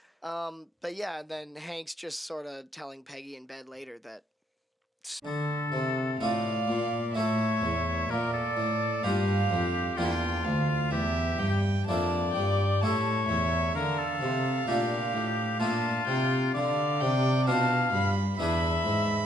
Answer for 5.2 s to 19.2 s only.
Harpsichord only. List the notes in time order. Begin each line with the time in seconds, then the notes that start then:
5.25 D3
5.72 C3
6.21 A2 A3 F4 A4
6.68 A#2
7.15 A2 A3 E4 A4
7.62 E2
8.09 A#2
8.57 A2
9.03 G2 A#3 D4 F4
9.50 F2
9.98 E2 A#3 D4 F4
10.45 D2
10.91 E2
11.39 G2
11.88 F2 A#3 D4 E4
12.36 G2
12.83 A2 A3 E4 G4
13.29 E2
13.75 D3
14.21 C3
14.68 A#2 A3 D4 F4
15.14 A2
15.60 A#2 A3 D4 F4
16.07 C3
16.55 D3
17.02 C3
17.47 B2 B3 D4 F4
17.93 G2
18.39 E2 B3 D4 G#4
18.85 G#2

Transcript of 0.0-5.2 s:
Um, But yeah, then Hank's just sort of telling Peggy in bed later that it's